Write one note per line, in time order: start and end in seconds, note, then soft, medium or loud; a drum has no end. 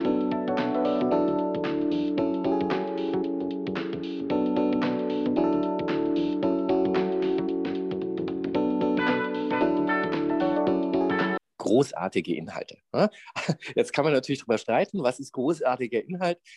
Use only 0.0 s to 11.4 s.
0.05 0.17 B1 loud
0.05 0.27 F#3 medium
0.05 0.27 B3 medium
0.05 0.27 D4 medium
0.05 0.27 A4 medium
0.05 kick loud
0.05 closed hi-hat medium
0.21 closed hi-hat soft
0.31 0.47 E5 medium
0.31 0.47 A5 medium
0.31 kick medium
0.31 closed hi-hat medium
0.48 0.56 B1 medium
0.48 0.74 C#5 medium
0.48 0.73 F#5 medium
0.48 kick medium
0.48 closed hi-hat soft
0.58 0.70 B2 medium
0.58 snare loud
0.58 clap medium
0.58 closed hi-hat medium
0.75 0.85 B4 medium
0.75 0.84 E5 medium
0.75 closed hi-hat soft
0.85 0.92 B2 soft
0.85 1.00 A4 medium
0.85 1.00 D5 medium
0.85 open hi-hat medium
1.01 1.09 B2 medium
1.01 1.27 F#4 medium
1.01 1.26 B4 medium
1.01 kick medium
1.01 closed hi-hat medium
1.11 1.23 E2 medium
1.11 1.97 F#3 medium
1.11 1.97 D4 medium
1.11 1.98 E4 medium
1.11 1.98 A4 loud
1.11 closed hi-hat medium
1.28 1.35 D2 loud
1.28 closed hi-hat medium
1.39 closed hi-hat medium
1.55 1.62 E2 medium
1.55 kick medium
1.55 closed hi-hat medium
1.65 1.84 D2 medium
1.65 snare medium
1.65 clap medium
1.65 closed hi-hat medium
1.81 closed hi-hat medium
1.91 2.03 E2 medium
1.91 open hi-hat medium
2.08 closed hi-hat soft
2.17 2.30 F#2 medium
2.17 2.39 F#3 medium
2.17 2.39 C#4 medium
2.17 2.40 E4 medium
2.17 2.40 A4 medium
2.17 kick loud
2.17 closed hi-hat medium
2.34 closed hi-hat medium
2.44 3.25 F#3 medium
2.44 3.26 C#4 medium
2.44 3.26 E4 medium
2.44 2.52 G4 medium
2.44 kick medium
2.44 closed hi-hat medium
2.52 3.29 G#4 medium
2.60 2.68 F#2 medium
2.60 kick medium
2.60 closed hi-hat soft
2.71 2.83 F#3 loud
2.71 snare loud
2.71 clap loud
2.71 closed hi-hat medium
2.87 closed hi-hat soft
2.98 3.04 F#3 soft
2.98 open hi-hat medium
3.14 3.21 F#3 loud
3.14 kick medium
3.24 closed hi-hat medium
3.40 3.48 F#2 medium
3.40 closed hi-hat medium
3.51 closed hi-hat medium
3.67 3.74 F#2 medium
3.67 kick medium
3.67 closed hi-hat medium
3.76 3.84 E2 soft
3.76 snare medium
3.76 clap medium
3.76 closed hi-hat medium
3.93 4.01 E2 medium
3.93 kick medium
3.93 closed hi-hat medium
4.04 open hi-hat medium
4.20 4.28 F#1 medium
4.20 closed hi-hat medium
4.30 4.42 B1 loud
4.30 4.52 F#3 medium
4.30 4.52 B3 medium
4.30 4.52 D4 medium
4.30 4.52 A4 medium
4.30 kick loud
4.30 closed hi-hat medium
4.46 closed hi-hat medium
4.56 5.35 F#3 medium
4.56 5.36 B3 medium
4.56 5.35 D4 medium
4.56 5.37 A4 medium
4.56 kick medium
4.56 closed hi-hat medium
4.73 4.80 B1 loud
4.73 kick medium
4.73 closed hi-hat soft
4.83 4.96 B2 medium
4.83 snare loud
4.83 clap loud
4.83 closed hi-hat medium
4.99 closed hi-hat soft
5.10 5.17 B2 soft
5.10 open hi-hat medium
5.25 5.34 B2 medium
5.25 kick medium
5.25 closed hi-hat medium
5.36 5.49 E2 loud
5.36 6.22 F#3 medium
5.36 6.22 D4 medium
5.36 6.23 E4 medium
5.36 5.44 G#4 medium
5.36 closed hi-hat medium
5.44 6.26 A4 loud
5.52 5.61 D2 loud
5.52 closed hi-hat medium
5.63 closed hi-hat medium
5.79 5.87 E2 medium
5.79 kick medium
5.79 closed hi-hat medium
5.89 6.10 D2 medium
5.89 snare loud
5.89 clap medium
5.89 closed hi-hat medium
6.05 closed hi-hat medium
6.16 6.28 E2 medium
6.16 open hi-hat medium
6.32 closed hi-hat medium
6.42 6.55 F#2 loud
6.42 6.64 F#3 medium
6.42 6.64 C#4 medium
6.42 6.64 E4 medium
6.42 6.64 A4 medium
6.42 kick loud
6.42 closed hi-hat medium
6.58 closed hi-hat soft
6.68 7.50 F#3 medium
6.68 7.50 C#4 medium
6.68 7.50 E4 medium
6.68 7.51 F#4 medium
6.68 kick medium
6.68 closed hi-hat medium
6.85 6.93 F#2 medium
6.85 kick medium
6.85 closed hi-hat soft
6.95 7.08 F#3 loud
6.95 snare loud
6.95 clap medium
6.95 closed hi-hat medium
7.12 closed hi-hat soft
7.22 7.29 F#3 soft
7.22 snare medium
7.22 open hi-hat medium
7.38 7.46 F#3 medium
7.38 kick medium
7.49 closed hi-hat medium
7.65 7.73 F#2 loud
7.65 snare medium
7.65 closed hi-hat medium
7.75 closed hi-hat medium
7.91 7.99 F#2 loud
7.91 kick medium
7.91 closed hi-hat medium
8.02 8.09 E2 medium
8.02 closed hi-hat medium
8.02 high tom medium
8.18 8.26 E2 medium
8.18 closed hi-hat medium
8.18 mid tom medium
8.28 closed hi-hat medium
8.28 mid tom medium
8.44 8.52 F#1 loud
8.44 closed hi-hat medium
8.44 floor tom loud
8.54 8.67 B1 medium
8.54 8.76 F#3 medium
8.54 8.76 B3 medium
8.54 8.76 D4 medium
8.54 8.77 A4 loud
8.54 kick loud
8.54 closed hi-hat medium
8.71 closed hi-hat soft
8.81 9.59 F#3 medium
8.81 9.61 B3 medium
8.81 9.60 D4 medium
8.81 9.60 A4 loud
8.81 kick medium
8.81 closed hi-hat medium
8.97 9.05 B1 loud
8.97 9.06 D4 medium
8.97 9.07 A4 medium
8.97 9.07 B4 medium
8.97 kick medium
8.97 closed hi-hat soft
9.07 9.20 B2 loud
9.07 9.25 D4 medium
9.07 9.25 A4 medium
9.07 9.25 B4 medium
9.07 snare loud
9.07 clap medium
9.07 closed hi-hat medium
9.24 closed hi-hat soft
9.34 9.42 B2 soft
9.34 open hi-hat medium
9.50 9.58 B2 medium
9.50 9.62 D4 medium
9.50 9.62 A4 medium
9.50 9.62 B4 medium
9.50 kick medium
9.50 closed hi-hat medium
9.61 9.73 E2 loud
9.61 10.47 F#3 loud
9.61 10.47 D4 medium
9.61 10.47 E4 medium
9.61 10.14 A4 loud
9.61 closed hi-hat medium
9.77 9.85 D2 medium
9.77 closed hi-hat medium
9.87 10.04 D4 medium
9.87 10.04 F#4 medium
9.87 10.05 A4 medium
9.87 closed hi-hat medium
10.03 10.12 E2 medium
10.03 kick medium
10.03 closed hi-hat medium
10.13 10.34 D2 medium
10.13 snare medium
10.13 clap medium
10.13 closed hi-hat medium
10.29 10.40 E5 medium
10.29 10.40 A5 medium
10.29 closed hi-hat medium
10.40 10.53 E2 medium
10.40 10.56 C#5 medium
10.40 10.56 F#5 medium
10.40 open hi-hat medium
10.56 10.67 A4 medium
10.56 10.82 D5 medium
10.56 closed hi-hat soft
10.67 10.79 F#2 loud
10.67 10.89 F#3 medium
10.67 10.89 C#4 medium
10.67 10.89 E4 medium
10.67 10.89 A4 medium
10.67 kick loud
10.67 closed hi-hat medium
10.83 closed hi-hat medium
10.93 11.38 F#3 medium
10.93 11.38 C#4 medium
10.93 11.38 E4 medium
10.93 11.02 F#4 medium
10.93 kick medium
10.93 closed hi-hat medium
11.01 11.38 G#4 medium
11.09 11.18 F#2 medium
11.09 11.19 E4 medium
11.09 11.19 F#4 medium
11.09 11.19 A4 medium
11.09 kick medium
11.09 closed hi-hat soft
11.20 11.32 F#3 loud
11.20 11.37 E4 medium
11.20 11.37 F#4 medium
11.20 11.37 A4 medium
11.20 snare loud
11.20 clap loud
11.20 closed hi-hat medium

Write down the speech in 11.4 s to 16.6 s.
großartige Inhalte. Ne? Jetzt kann man natürlich darüber streiten, was ist großartiger Inhalt.